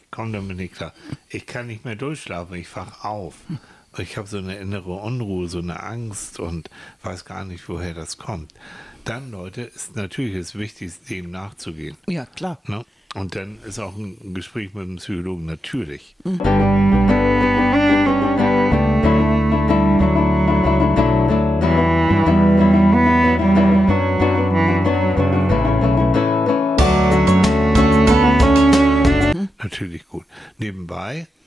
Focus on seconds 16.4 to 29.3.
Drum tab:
CC |----------------|----------------|----------------|----------------|
SH |----------------|----------------|----------------|----------------|
SD |----------------|----------------|----------------|----------------|
BD |----------------|----------------|----------------|----------------|

CC |x---------------|
SH |--xxx-xxx-xxx-xx|
SD |----o------oo---|
BD |o-----o-o-o---o-|